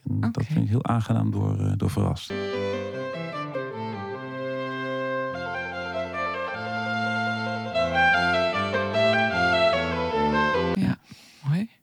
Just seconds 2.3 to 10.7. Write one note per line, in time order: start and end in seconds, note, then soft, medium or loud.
2.30 2.48 G2 medium
2.30 2.40 B3 medium
2.30 2.54 G4 medium
2.30 2.73 D5 medium
2.52 2.89 G2 medium
2.52 2.60 B3 medium
2.52 2.75 B4 loud
2.73 2.81 B3 medium
2.73 2.93 C5 medium
2.93 3.02 C3 medium
2.93 3.15 C5 medium
3.13 3.34 E3 medium
3.13 3.33 E5 medium
3.33 3.56 D3 medium
3.33 3.41 D5 medium
3.33 3.42 D5 medium
3.54 3.74 C3 medium
3.54 3.62 C5 medium
3.54 3.73 C5 medium
3.54 3.62 C5 medium
3.73 3.96 A2 medium
3.73 3.93 A4 medium
3.73 3.95 A4 medium
3.73 3.96 A4 medium
3.94 4.14 G2 medium
3.94 4.13 G4 soft
3.94 4.16 G4 medium
4.13 5.32 C3 medium
4.13 5.31 C5 medium
4.13 5.34 C5 medium
4.13 5.36 C5 medium
5.34 6.51 F2 medium
5.34 5.47 C5 medium
5.34 5.56 F5 medium
5.34 5.43 F5 medium
5.45 5.56 A4 medium
5.54 5.66 C5 soft
5.54 5.73 G5 medium
5.54 5.75 G5 medium
5.65 5.75 A4 medium
5.73 5.87 C5 medium
5.73 5.94 F5 medium
5.73 5.93 F5 medium
5.85 5.97 A4 soft
5.94 6.06 C5 medium
5.94 6.02 E5 medium
5.94 6.13 E5 medium
6.05 6.14 A4 medium
6.14 6.27 C5 medium
6.14 6.22 D5 medium
6.14 6.36 D5 medium
6.26 6.38 A4 medium
6.33 6.55 C5 medium
6.33 6.49 C5 medium
6.33 6.48 C5 medium
6.46 6.55 A4 medium
6.46 6.56 G5 medium
6.53 7.72 A2 medium
6.53 6.68 A4 medium
6.53 7.73 F5 medium
6.53 7.74 F5 loud
6.66 6.78 C5 medium
6.76 6.87 A4 medium
6.86 6.95 C5 medium
6.96 7.07 A4 medium
7.06 7.17 C5 medium
7.16 7.28 A4 medium
7.26 7.35 C5 medium
7.36 7.47 A4 medium
7.46 7.57 C5 medium
7.56 7.67 A4 medium
7.65 7.75 C5 medium
7.73 8.11 E2 medium
7.73 8.12 C5 medium
7.73 7.93 E5 loud
7.73 7.82 E5 loud
7.94 8.13 G5 loud
7.94 8.15 G5 loud
8.14 8.53 F2 medium
8.14 8.95 A4 medium
8.14 8.35 F5 loud
8.14 8.33 F5 loud
8.33 8.41 E5 loud
8.33 8.53 E5 loud
8.53 8.95 G2 medium
8.53 8.74 D5 loud
8.53 8.62 D5 loud
8.73 8.92 C5 medium
8.73 8.81 C5 loud
8.93 9.33 A2 medium
8.93 9.35 G4 medium
8.93 9.12 E5 loud
8.93 9.15 E5 loud
9.12 9.20 G5 loud
9.12 9.32 G5 loud
9.32 9.73 F2 medium
9.32 9.73 A4 medium
9.32 9.54 F5 loud
9.32 9.55 F5 loud
9.52 9.72 E5 loud
9.52 9.75 E5 loud
9.73 10.13 E2 medium
9.73 10.56 A4 medium
9.73 9.81 C#5 loud
9.73 9.95 C#5 loud
9.93 10.12 B4 loud
9.93 10.12 B4 medium
10.13 10.53 D2 medium
10.13 10.34 A4 loud
10.13 10.21 A4 loud
10.32 10.53 C5 loud
10.32 10.55 C5 loud
10.54 10.75 F2 medium
10.54 10.75 G4 medium
10.54 10.75 B4 medium
10.54 10.75 B4 loud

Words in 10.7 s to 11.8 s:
ja. mooi.